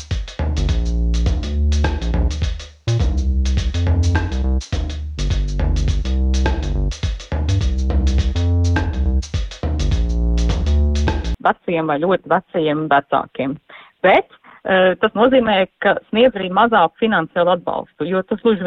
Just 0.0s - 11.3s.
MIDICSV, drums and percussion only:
0, 0, Header, 1, 2, 480
1, 0, Start_track
1, 0, Tempo, 576923
1, 572, Time_signature, 4, 2, 24, 8
1, 9439, End_track
2, 0, Start_track
2, 0, Title_t, "Drums"
2, 90, Note_on_c, 9, 36, 95
2, 90, Note_on_c, 9, 46, 64
2, 93, Note_on_c, 9, 82, 51
2, 173, Note_off_c, 9, 36, 0
2, 173, Note_off_c, 9, 46, 0
2, 176, Note_off_c, 9, 82, 0
2, 229, Note_on_c, 9, 46, 31
2, 232, Note_on_c, 9, 82, 32
2, 312, Note_off_c, 9, 46, 0
2, 316, Note_off_c, 9, 82, 0
2, 325, Note_on_c, 9, 45, 76
2, 408, Note_off_c, 9, 45, 0
2, 471, Note_on_c, 9, 46, 42
2, 474, Note_on_c, 9, 82, 63
2, 554, Note_off_c, 9, 46, 0
2, 557, Note_off_c, 9, 82, 0
2, 572, Note_on_c, 9, 36, 93
2, 572, Note_on_c, 9, 46, 62
2, 575, Note_on_c, 9, 82, 52
2, 655, Note_off_c, 9, 36, 0
2, 655, Note_off_c, 9, 46, 0
2, 658, Note_off_c, 9, 82, 0
2, 712, Note_on_c, 9, 82, 31
2, 795, Note_off_c, 9, 82, 0
2, 948, Note_on_c, 9, 46, 28
2, 951, Note_on_c, 9, 82, 66
2, 1031, Note_off_c, 9, 46, 0
2, 1034, Note_off_c, 9, 82, 0
2, 1050, Note_on_c, 9, 45, 76
2, 1050, Note_on_c, 9, 46, 69
2, 1052, Note_on_c, 9, 36, 105
2, 1053, Note_on_c, 9, 82, 60
2, 1133, Note_off_c, 9, 45, 0
2, 1133, Note_off_c, 9, 46, 0
2, 1135, Note_off_c, 9, 36, 0
2, 1137, Note_off_c, 9, 82, 0
2, 1190, Note_on_c, 9, 46, 41
2, 1193, Note_on_c, 9, 82, 32
2, 1273, Note_off_c, 9, 46, 0
2, 1277, Note_off_c, 9, 82, 0
2, 1432, Note_on_c, 9, 46, 33
2, 1435, Note_on_c, 9, 82, 72
2, 1515, Note_off_c, 9, 46, 0
2, 1519, Note_off_c, 9, 82, 0
2, 1533, Note_on_c, 9, 36, 108
2, 1535, Note_on_c, 9, 37, 71
2, 1535, Note_on_c, 9, 46, 61
2, 1538, Note_on_c, 9, 82, 53
2, 1616, Note_off_c, 9, 36, 0
2, 1618, Note_off_c, 9, 37, 0
2, 1618, Note_off_c, 9, 46, 0
2, 1622, Note_off_c, 9, 82, 0
2, 1678, Note_on_c, 9, 46, 31
2, 1681, Note_on_c, 9, 82, 34
2, 1761, Note_off_c, 9, 46, 0
2, 1764, Note_off_c, 9, 82, 0
2, 1779, Note_on_c, 9, 45, 71
2, 1863, Note_off_c, 9, 45, 0
2, 1919, Note_on_c, 9, 46, 30
2, 1922, Note_on_c, 9, 82, 60
2, 2002, Note_off_c, 9, 46, 0
2, 2005, Note_off_c, 9, 82, 0
2, 2012, Note_on_c, 9, 36, 97
2, 2023, Note_on_c, 9, 46, 62
2, 2026, Note_on_c, 9, 82, 52
2, 2096, Note_off_c, 9, 36, 0
2, 2106, Note_off_c, 9, 46, 0
2, 2110, Note_off_c, 9, 82, 0
2, 2159, Note_on_c, 9, 46, 30
2, 2163, Note_on_c, 9, 82, 32
2, 2242, Note_off_c, 9, 46, 0
2, 2246, Note_off_c, 9, 82, 0
2, 2395, Note_on_c, 9, 46, 42
2, 2399, Note_on_c, 9, 82, 63
2, 2479, Note_off_c, 9, 46, 0
2, 2482, Note_off_c, 9, 82, 0
2, 2493, Note_on_c, 9, 36, 101
2, 2499, Note_on_c, 9, 45, 69
2, 2499, Note_on_c, 9, 46, 55
2, 2502, Note_on_c, 9, 82, 52
2, 2576, Note_off_c, 9, 36, 0
2, 2582, Note_off_c, 9, 45, 0
2, 2582, Note_off_c, 9, 46, 0
2, 2585, Note_off_c, 9, 82, 0
2, 2642, Note_on_c, 9, 82, 31
2, 2725, Note_off_c, 9, 82, 0
2, 2875, Note_on_c, 9, 46, 28
2, 2878, Note_on_c, 9, 82, 68
2, 2958, Note_off_c, 9, 46, 0
2, 2961, Note_off_c, 9, 82, 0
2, 2972, Note_on_c, 9, 36, 109
2, 2978, Note_on_c, 9, 46, 72
2, 2981, Note_on_c, 9, 82, 64
2, 3055, Note_off_c, 9, 36, 0
2, 3061, Note_off_c, 9, 46, 0
2, 3065, Note_off_c, 9, 82, 0
2, 3114, Note_on_c, 9, 46, 40
2, 3118, Note_on_c, 9, 82, 32
2, 3197, Note_off_c, 9, 46, 0
2, 3201, Note_off_c, 9, 82, 0
2, 3218, Note_on_c, 9, 45, 71
2, 3301, Note_off_c, 9, 45, 0
2, 3356, Note_on_c, 9, 82, 71
2, 3439, Note_off_c, 9, 82, 0
2, 3452, Note_on_c, 9, 36, 104
2, 3457, Note_on_c, 9, 37, 76
2, 3457, Note_on_c, 9, 46, 57
2, 3460, Note_on_c, 9, 82, 51
2, 3535, Note_off_c, 9, 36, 0
2, 3540, Note_off_c, 9, 37, 0
2, 3540, Note_off_c, 9, 46, 0
2, 3543, Note_off_c, 9, 82, 0
2, 3592, Note_on_c, 9, 46, 28
2, 3595, Note_on_c, 9, 82, 33
2, 3675, Note_off_c, 9, 46, 0
2, 3679, Note_off_c, 9, 82, 0
2, 3836, Note_on_c, 9, 82, 69
2, 3920, Note_off_c, 9, 82, 0
2, 3932, Note_on_c, 9, 36, 101
2, 3933, Note_on_c, 9, 45, 69
2, 3933, Note_on_c, 9, 46, 64
2, 3937, Note_on_c, 9, 82, 54
2, 4015, Note_off_c, 9, 36, 0
2, 4016, Note_off_c, 9, 45, 0
2, 4016, Note_off_c, 9, 46, 0
2, 4020, Note_off_c, 9, 82, 0
2, 4074, Note_on_c, 9, 46, 28
2, 4077, Note_on_c, 9, 82, 32
2, 4157, Note_off_c, 9, 46, 0
2, 4160, Note_off_c, 9, 82, 0
2, 4315, Note_on_c, 9, 46, 43
2, 4319, Note_on_c, 9, 82, 65
2, 4398, Note_off_c, 9, 46, 0
2, 4402, Note_off_c, 9, 82, 0
2, 4412, Note_on_c, 9, 36, 104
2, 4416, Note_on_c, 9, 46, 60
2, 4419, Note_on_c, 9, 82, 55
2, 4495, Note_off_c, 9, 36, 0
2, 4499, Note_off_c, 9, 46, 0
2, 4502, Note_off_c, 9, 82, 0
2, 4560, Note_on_c, 9, 82, 31
2, 4643, Note_off_c, 9, 82, 0
2, 4654, Note_on_c, 9, 45, 74
2, 4737, Note_off_c, 9, 45, 0
2, 4794, Note_on_c, 9, 46, 28
2, 4797, Note_on_c, 9, 82, 64
2, 4877, Note_off_c, 9, 46, 0
2, 4881, Note_off_c, 9, 82, 0
2, 4890, Note_on_c, 9, 36, 104
2, 4895, Note_on_c, 9, 46, 65
2, 4899, Note_on_c, 9, 82, 62
2, 4974, Note_off_c, 9, 36, 0
2, 4979, Note_off_c, 9, 46, 0
2, 4982, Note_off_c, 9, 82, 0
2, 5034, Note_on_c, 9, 46, 38
2, 5037, Note_on_c, 9, 82, 33
2, 5117, Note_off_c, 9, 46, 0
2, 5121, Note_off_c, 9, 82, 0
2, 5273, Note_on_c, 9, 46, 28
2, 5276, Note_on_c, 9, 82, 69
2, 5356, Note_off_c, 9, 46, 0
2, 5359, Note_off_c, 9, 82, 0
2, 5371, Note_on_c, 9, 36, 102
2, 5372, Note_on_c, 9, 37, 67
2, 5372, Note_on_c, 9, 45, 68
2, 5372, Note_on_c, 9, 46, 60
2, 5375, Note_on_c, 9, 82, 49
2, 5454, Note_off_c, 9, 36, 0
2, 5455, Note_off_c, 9, 37, 0
2, 5455, Note_off_c, 9, 45, 0
2, 5455, Note_off_c, 9, 46, 0
2, 5458, Note_off_c, 9, 82, 0
2, 5511, Note_on_c, 9, 46, 29
2, 5514, Note_on_c, 9, 82, 32
2, 5594, Note_off_c, 9, 46, 0
2, 5598, Note_off_c, 9, 82, 0
2, 5751, Note_on_c, 9, 46, 28
2, 5755, Note_on_c, 9, 82, 65
2, 5834, Note_off_c, 9, 46, 0
2, 5838, Note_off_c, 9, 82, 0
2, 5848, Note_on_c, 9, 46, 60
2, 5849, Note_on_c, 9, 36, 100
2, 5851, Note_on_c, 9, 82, 52
2, 5931, Note_off_c, 9, 46, 0
2, 5932, Note_off_c, 9, 36, 0
2, 5934, Note_off_c, 9, 82, 0
2, 5987, Note_on_c, 9, 46, 30
2, 5990, Note_on_c, 9, 82, 32
2, 6070, Note_off_c, 9, 46, 0
2, 6074, Note_off_c, 9, 82, 0
2, 6088, Note_on_c, 9, 45, 73
2, 6171, Note_off_c, 9, 45, 0
2, 6228, Note_on_c, 9, 46, 40
2, 6232, Note_on_c, 9, 82, 62
2, 6311, Note_off_c, 9, 46, 0
2, 6315, Note_off_c, 9, 82, 0
2, 6329, Note_on_c, 9, 36, 95
2, 6332, Note_on_c, 9, 46, 57
2, 6335, Note_on_c, 9, 82, 53
2, 6412, Note_off_c, 9, 36, 0
2, 6415, Note_off_c, 9, 46, 0
2, 6418, Note_off_c, 9, 82, 0
2, 6473, Note_on_c, 9, 82, 31
2, 6557, Note_off_c, 9, 82, 0
2, 6572, Note_on_c, 9, 45, 76
2, 6656, Note_off_c, 9, 45, 0
2, 6712, Note_on_c, 9, 46, 29
2, 6716, Note_on_c, 9, 82, 63
2, 6796, Note_off_c, 9, 46, 0
2, 6799, Note_off_c, 9, 82, 0
2, 6808, Note_on_c, 9, 36, 106
2, 6814, Note_on_c, 9, 46, 68
2, 6817, Note_on_c, 9, 82, 57
2, 6891, Note_off_c, 9, 36, 0
2, 6897, Note_off_c, 9, 46, 0
2, 6901, Note_off_c, 9, 82, 0
2, 6954, Note_on_c, 9, 46, 41
2, 6958, Note_on_c, 9, 82, 30
2, 7038, Note_off_c, 9, 46, 0
2, 7041, Note_off_c, 9, 82, 0
2, 7193, Note_on_c, 9, 82, 67
2, 7277, Note_off_c, 9, 82, 0
2, 7288, Note_on_c, 9, 36, 106
2, 7291, Note_on_c, 9, 37, 69
2, 7291, Note_on_c, 9, 45, 73
2, 7291, Note_on_c, 9, 46, 54
2, 7294, Note_on_c, 9, 82, 47
2, 7372, Note_off_c, 9, 36, 0
2, 7374, Note_off_c, 9, 37, 0
2, 7374, Note_off_c, 9, 45, 0
2, 7374, Note_off_c, 9, 46, 0
2, 7378, Note_off_c, 9, 82, 0
2, 7432, Note_on_c, 9, 46, 29
2, 7435, Note_on_c, 9, 82, 32
2, 7515, Note_off_c, 9, 46, 0
2, 7518, Note_off_c, 9, 82, 0
2, 7677, Note_on_c, 9, 82, 68
2, 7760, Note_off_c, 9, 82, 0
2, 7770, Note_on_c, 9, 36, 95
2, 7773, Note_on_c, 9, 46, 61
2, 7776, Note_on_c, 9, 82, 54
2, 7853, Note_off_c, 9, 36, 0
2, 7856, Note_off_c, 9, 46, 0
2, 7859, Note_off_c, 9, 82, 0
2, 7914, Note_on_c, 9, 46, 29
2, 7917, Note_on_c, 9, 82, 34
2, 7997, Note_off_c, 9, 46, 0
2, 8000, Note_off_c, 9, 82, 0
2, 8014, Note_on_c, 9, 45, 78
2, 8097, Note_off_c, 9, 45, 0
2, 8150, Note_on_c, 9, 46, 40
2, 8154, Note_on_c, 9, 82, 63
2, 8234, Note_off_c, 9, 46, 0
2, 8237, Note_off_c, 9, 82, 0
2, 8250, Note_on_c, 9, 36, 99
2, 8253, Note_on_c, 9, 46, 57
2, 8256, Note_on_c, 9, 82, 49
2, 8333, Note_off_c, 9, 36, 0
2, 8336, Note_off_c, 9, 46, 0
2, 8339, Note_off_c, 9, 82, 0
2, 8398, Note_on_c, 9, 82, 30
2, 8481, Note_off_c, 9, 82, 0
2, 8634, Note_on_c, 9, 46, 30
2, 8638, Note_on_c, 9, 82, 62
2, 8718, Note_off_c, 9, 46, 0
2, 8721, Note_off_c, 9, 82, 0
2, 8731, Note_on_c, 9, 36, 97
2, 8735, Note_on_c, 9, 45, 92
2, 8735, Note_on_c, 9, 46, 74
2, 8738, Note_on_c, 9, 82, 58
2, 8814, Note_off_c, 9, 36, 0
2, 8818, Note_off_c, 9, 45, 0
2, 8818, Note_off_c, 9, 46, 0
2, 8822, Note_off_c, 9, 82, 0
2, 8874, Note_on_c, 9, 46, 41
2, 8877, Note_on_c, 9, 82, 31
2, 8957, Note_off_c, 9, 46, 0
2, 8960, Note_off_c, 9, 82, 0
2, 9114, Note_on_c, 9, 46, 32
2, 9118, Note_on_c, 9, 82, 68
2, 9198, Note_off_c, 9, 46, 0
2, 9201, Note_off_c, 9, 82, 0
2, 9212, Note_on_c, 9, 36, 105
2, 9219, Note_on_c, 9, 37, 68
2, 9219, Note_on_c, 9, 46, 63
2, 9222, Note_on_c, 9, 82, 51
2, 9295, Note_off_c, 9, 36, 0
2, 9302, Note_off_c, 9, 37, 0
2, 9302, Note_off_c, 9, 46, 0
2, 9305, Note_off_c, 9, 82, 0
2, 9356, Note_on_c, 9, 46, 31
2, 9359, Note_on_c, 9, 82, 29
2, 9439, Note_off_c, 9, 46, 0
2, 9439, Note_off_c, 9, 82, 0
2, 9439, End_track
0, 0, End_of_file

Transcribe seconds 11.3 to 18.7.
veciem vai ļoti vecajiem vecākiem. Bet uh, tas nozīmē, ka sniedz arī mazāku finansiālu atbalstu, jo tas gluži